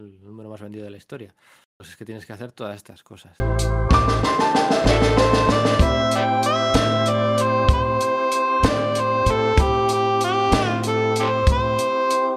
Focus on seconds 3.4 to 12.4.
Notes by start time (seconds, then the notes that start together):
Already playing: A1 C3 G3 C4 E4 G4 C5
3.59 closed hi-hat
3.89 A1 C#6, kick, snare
3.94 D6
4.08 snare
4.23 C6, snare
4.39 A5, snare
4.55 G5, snare
4.70 E5, snare
4.84 A1, snare
4.88 E4 F#4 A4 D5
5.02 snare
5.17 A4 C5, snare
5.33 snare
5.47 A2, snare
5.52 D5
5.65 snare
5.79 A2 C4 E4 G4 C5 B5, kick, closed hi-hat
5.83 E5
6.11 closed hi-hat
6.16 D5 E5 G5
6.43 E5, closed hi-hat
6.74 A2, snare, closed hi-hat
7.06 D5, closed hi-hat
7.38 closed hi-hat
7.42 C5
7.68 A2, kick, closed hi-hat
7.73 C5
8.01 closed hi-hat
8.32 closed hi-hat
8.63 A2, snare, closed hi-hat
8.68 D5
8.95 closed hi-hat
9.00 C5
9.26 A2, closed hi-hat
9.31 A4
9.56 A2 C4 E4 G4 B5, kick, closed hi-hat
9.61 G4
9.89 closed hi-hat
9.93 G4
10.21 G4, closed hi-hat
10.52 A2, snare, closed hi-hat
10.67 F4
10.83 closed hi-hat
10.88 A4
11.16 closed hi-hat
11.20 G4 A4 C5
11.47 A2, kick, closed hi-hat
11.53 C5
11.79 closed hi-hat
12.10 closed hi-hat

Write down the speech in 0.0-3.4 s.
El número más vendido de la historia. Pues es que tienes que hacer todas estas cosas.